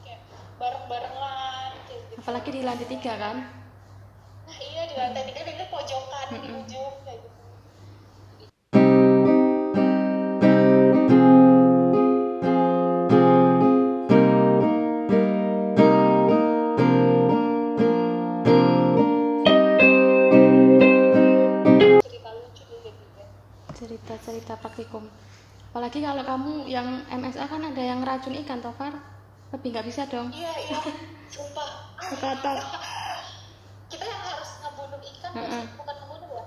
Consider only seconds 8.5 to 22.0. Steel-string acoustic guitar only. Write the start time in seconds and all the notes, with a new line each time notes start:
8.73 C3 G3 C4 D#4 G4
9.25 C4 D#4 G4
9.74 G3 C4 D#4 G4
10.41 C3 G3 C4 D#4 G4
10.93 C4 D#4 G4
11.08 C3 F3 C4 F4 G#4
11.93 C4 F4 G#4
12.42 F3 C4 F4 G#4
13.09 C3 F3 C4 F4 G#4
13.61 C4 F4 G#4
14.09 C3 G3 A#3 D#4 A#4
14.60 A#3 D#4 A#4
15.09 G3 A#3 D#4 A#4
15.76 C3 G3 A#3 D#4 A#4
16.29 A#3 D#4 A#4
16.77 C3 F3 A#3 D4 A#4
17.29 A#3 D4 A#4
17.77 F3 A#3 D4 A#4
18.45 C3 F3 A#3 D4 A#4
18.97 A#3 D4 A#4
19.45 G3 C4 D#4 G4
19.79 G3 C4 D#4 G4
20.31 C3 G3 C4 D#4 G4
20.79 G3 C4 D#4 G4
21.12 G3 C4 D#4 G4
21.65 C3 G3 C4 D#4 G4
21.80 C3 F3 C4 F4 G#4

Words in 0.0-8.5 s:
kayak bareng-barengan kayak gitu. Apalagi di lantai tiga kan? Nah iya di lantai tiga itu pojokan di ujung kayak gitu. Jadi